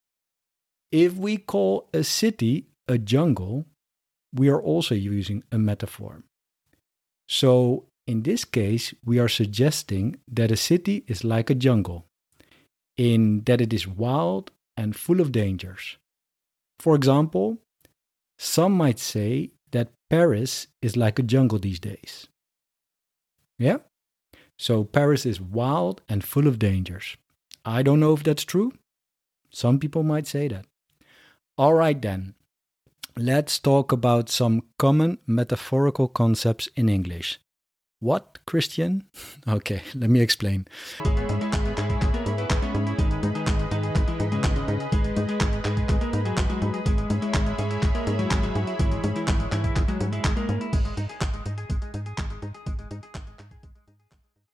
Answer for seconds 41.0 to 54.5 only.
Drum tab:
CC |----------------|----------------|----------------|----------------|
HH |xxxxxxxxxxxxxxxx|xxxxxxxxxxxxxxxx|xxxxxxxxxxxxxxxx|xxxxxxxxxxxxxxxx|
CP |----x-x-x---x---|----x---x---x---|----x-x-x---x---|----x---x---x---|
CG |--o----------oo-|--o--------o----|--o----------oo-|--o--------o----|
BD |o---o--oo---o---|o---o---o---o---|o---o--oo---o---|o---o---o---o---|

CC |----------------|x---------------|----------------|
HH |xxxxxxxxxxxxxxxx|xxxxxxxxxxxxxxxx|xxxxxxxxxxxxxxxx|
CP |----x-x-x---x---|----x-------x---|----x-x-----x---|
CG |--o------o---oo-|----------------|----------------|
BD |o---o--oo---o---|o---o---o---o---|o---o--oo---o---|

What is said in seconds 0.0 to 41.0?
If we call a city a jungle, we are also using a metaphor. So, in this case, we are suggesting that a city is like a jungle, in that it is wild and full of dangers. For example, some might say that Paris is like a jungle these days. Yeah? So, Paris is wild and full of dangers. I don't know if that's true. Some people might say that. All right, then. Let's talk about some common metaphorical concepts in English. What, Kristian? okay, let me explain.